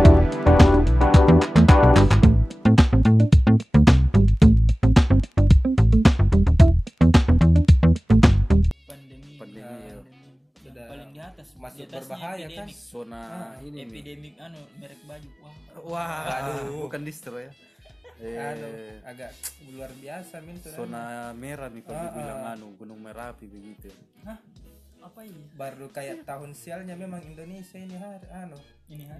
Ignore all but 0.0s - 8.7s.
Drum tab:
HH |x-xxxxxxxxxxxxox|x-xxx-xxx-xxx-xx|x-xxx-xxx-xxx-xx|x-xxx-xxx-xxx-xx|
CP |----x---x-xxx-xx|----x-------x---|----x-------x---|----x-------x---|
SD |----o-----------|----o-------o---|----o-------o---|----o-------o---|
BD |o---o---o---o---|o---o---o---o---|o---o---o---o---|o---o---o---o---|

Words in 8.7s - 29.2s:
Pandemi. Pandemi, ya. pandemi. Yang Sudah paling di atas. masuk Di berbahaya kan? Zona ini nih. epidemik anu merek baju. Wah. Wah, bukan distro ya. Eh, anu agak luar biasa min zona merah nih kalau dibilang anu Gunung Merapi begitu. hah apa ini? Baru kayak tahun sialnya memang Indonesia ini hari anu ini hari.